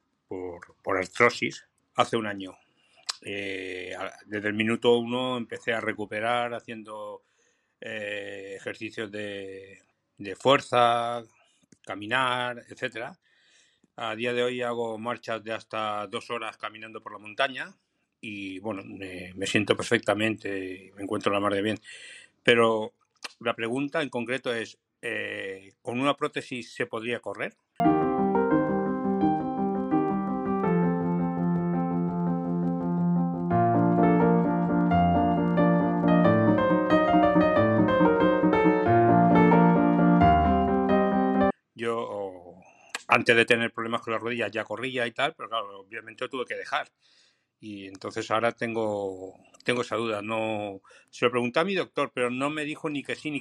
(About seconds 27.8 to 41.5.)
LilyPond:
<<
  \new Staff \with { instrumentName = "Grand piano" } { \time 4/4 \key bes \major \tempo 4 = 88 g'8. bes'16 c''4 g''4 g'8. g'16 | a'2. r4 | f'8. a'16 bes'4 f''4 d''8. ees''16 | d''8 c''8 ees''16 f''16 d''16 ees''16 d''8 c''16 bes'16 c''8 a'8 |
f'8. a'16 bes'4 f''4 ees''8. d''16 | }
  \new Staff \with { instrumentName = "Grand piano" } { \time 4/4 \key bes \major ees16 c'16 g16 c'16 ees16 g16 c'16 g16 ees16 c'16 g16 c'16 ees16 g16 c'16 g16 | f16 c'16 f16 c'16 f16 f16 c'16 f16 f16 c'16 f16 c'16 f16 f16 c'16 f16 | \tuplet 3/2 { bes,8 <f bes d'>8 <f bes d'>8 <f bes d'>8 <f bes d'>8 <f bes d'>8 f,8 <f bes d'>8 <f bes d'>8 <f bes d'>8 <f bes d'>8 <f bes d'>8 } | \tuplet 3/2 { a,8 <fis ees'>8 <fis ees'>8 <fis ees'>8 <fis ees'>8 <fis ees'>8 a,8 <fis ees'>8 <fis ees'>8 <fis ees'>8 <fis ees'>8 <fis ees'>8 } |
\tuplet 3/2 { bes,8 <f bes d'>8 <f bes d'>8 <f bes d'>8 <f bes d'>8 <f bes d'>8 ees,8 <g c'>8 <g c'>8 <g c'>8 <g c'>8 <g c'>8 } | }
>>